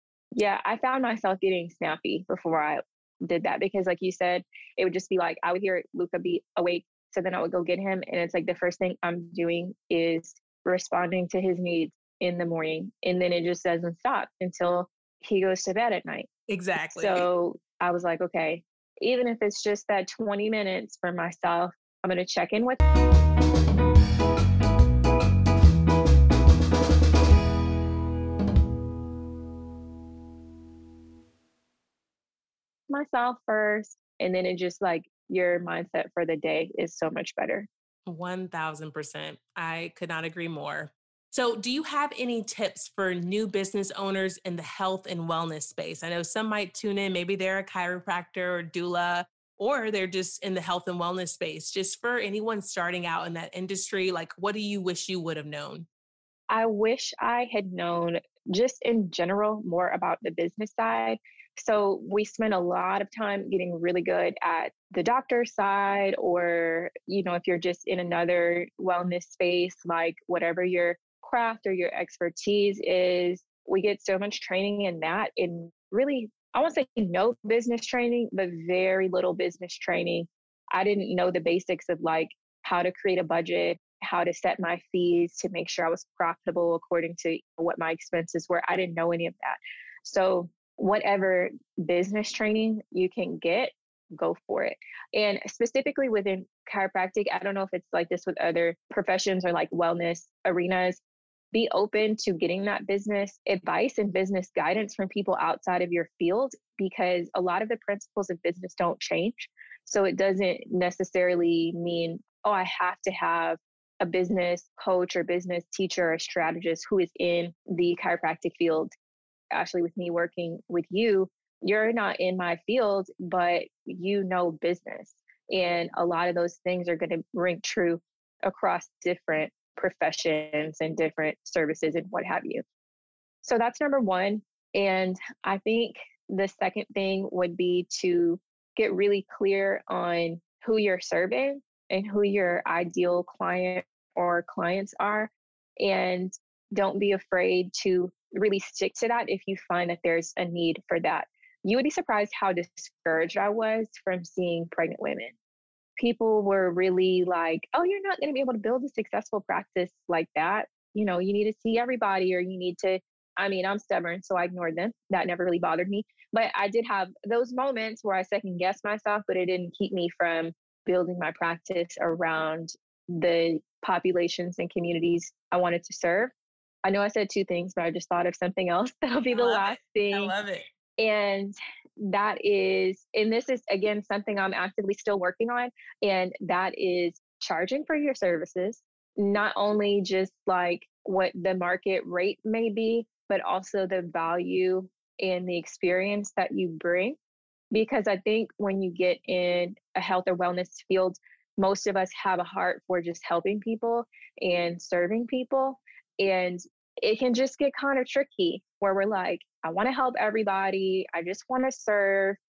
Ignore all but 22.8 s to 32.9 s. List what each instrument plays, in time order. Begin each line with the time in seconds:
Already playing: fingered electric bass C#2, tenor saxophone D#4
22.95 clean electric guitar B3 D#4 F#4 B4, upright piano D#4 F#4 B4, closed hi-hat
23.12 fingered electric bass D#2, muted clean electric guitar stroke, kick, snare
23.36 clean electric guitar B3 D#4 F#4 B4, upright piano D#4 F#4 B4, snare
23.54 fingered electric bass D#2, muted clean electric guitar stroke, snare
23.67 floor tom
23.78 clean electric guitar B3 D#4 F#4 B4, upright piano D#4 F#4 B4
23.95 fingered electric bass E1, kick, crash
24.19 clean electric guitar B3 E4 G#4 B4, upright piano E4 G#4 B4, closed hi-hat
24.37 fingered electric bass F#1, cross-stick, closed hi-hat
24.60 fingered electric bass G#1, clean electric guitar B3 E4 G#4 B4, upright piano E4 G#4 B4, closed hi-hat
24.78 fingered electric bass B1, muted clean electric guitar stroke, kick, closed hi-hat
25.04 clean electric guitar B3 E4 G#4 B4, upright piano E4 G#4 B4, closed hi-hat
25.20 fingered electric bass F#1, cross-stick, closed hi-hat
25.46 clean electric guitar B3 E4 G#4 B4, upright piano E4 G#4 B4, closed hi-hat
25.63 fingered electric bass E2, kick, snare
25.87 clean electric guitar B3 E4 G#4 B4, upright piano E4 G#4 B4, snare
26.05 fingered electric bass C#2, snare
26.30 fingered electric bass B1, clean electric guitar B3 E4 G#4 B4, upright piano E4 G#4 B4, snare
26.47 fingered electric bass E2, muted clean electric guitar stroke, kick, snare
26.60 snare
26.71 clean electric guitar B3 E4 G#4 B4, upright piano E4 G#4 B4, snare
26.81 snare
26.89 fingered electric bass D#2, snare
27.02 snare
27.13 clean electric guitar B3 E4 G#4 B4, upright piano E4 G#4 B4, snare
27.22 snare
27.28 fingered electric bass E1, clean electric guitar B3 E4 G#4, upright piano E4 G#4 B4, kick, crash
27.33 clean electric guitar B4
28.39 mid tom
28.47 floor tom
28.56 kick